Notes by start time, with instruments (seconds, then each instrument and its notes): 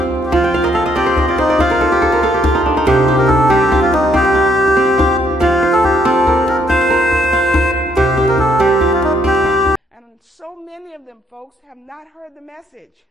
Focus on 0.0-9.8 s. Already playing: kora C3 G3 C4 F4
0.00 djembe slap
0.12 djembe slap
0.23 melodica G4, djembe tone
0.32 kora F3, melodica F4, djembe slap, djembe bass
0.44 kora G5
0.54 kora F5, djembe tone
0.63 melodica A#4, kora D#5, djembe slap
0.74 melodica A4, kora F5
0.85 kora D#5, djembe slap, djembe tone
0.95 kora C4 D5, melodica G4, djembe slap
1.06 kora C5, djembe slap
1.17 kora D#5, djembe tone, djembe bass
1.29 melodica F4, kora D5
1.38 melodica D#4, kora C5, djembe slap
1.49 kora D5, djembe tone
1.59 kora F4 C5, melodica F4, djembe bass
1.70 kora A#4, djembe slap
1.81 kora A4, djembe tone
1.92 kora G4
2.02 kora A4, djembe bass
2.12 kora A#4, djembe slap
2.23 kora F4 A4, djembe slap
2.34 kora G4
2.44 kora F4, djembe slap, djembe tone, djembe bass
2.55 kora D#4
2.66 kora D4
2.76 kora D#4, djembe tone
2.87 kora C3 C5, melodica G4, djembe slap, djembe bass
3.08 kora G4, djembe tone
3.18 melodica A#4
3.27 melodica A4, djembe bass
3.40 djembe slap, djembe tone
3.50 kora G3 C4, melodica G4, djembe slap
3.61 djembe slap
3.72 kora F4, djembe tone, djembe bass
3.81 melodica F4
3.93 melodica D#4, djembe slap
4.04 djembe tone
4.14 kora C4, melodica G4, djembe bass
4.25 djembe slap
4.35 kora F4, djembe tone
4.68 djembe slap, djembe tone
4.77 kora C4, djembe slap
4.98 kora F4, djembe slap, djembe tone, djembe bass
5.10 djembe slap
5.20 djembe slap
5.31 djembe tone
5.40 kora F3 F5, melodica F4, djembe slap, djembe bass
5.52 djembe slap
5.63 kora C5, djembe slap, djembe tone
5.73 melodica A4, djembe slap
5.84 melodica G4, djembe bass
5.95 djembe tone
6.05 kora C4 F4, melodica A4, djembe slap
6.17 djembe slap
6.27 kora A#4, djembe tone, djembe bass
6.48 melodica A#4, djembe slap
6.59 djembe tone
6.68 kora F4, melodica C5, djembe bass
6.81 djembe slap
6.90 kora A#4, djembe slap, djembe tone
7.12 djembe slap, djembe bass
7.24 djembe slap, djembe tone
7.33 kora F4, djembe slap
7.54 kora A#4, djembe slap, djembe tone, djembe bass
7.86 djembe tone
7.97 kora C3 C5, melodica G4, djembe slap, djembe bass
8.17 kora G4, djembe tone
8.28 melodica A#4, djembe slap
8.38 melodica A4, djembe bass
8.49 djembe slap, djembe tone
8.60 kora G3 C4, melodica G4, djembe slap
8.70 djembe slap
8.81 kora F4, djembe tone, djembe bass
8.94 melodica F4
9.02 melodica D#4, djembe slap
9.13 djembe tone
9.24 kora C4, melodica G4, djembe bass
9.35 djembe slap
9.45 kora F4, djembe tone
9.66 djembe bass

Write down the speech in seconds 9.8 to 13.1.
And so many of them, folks, have not heard the message.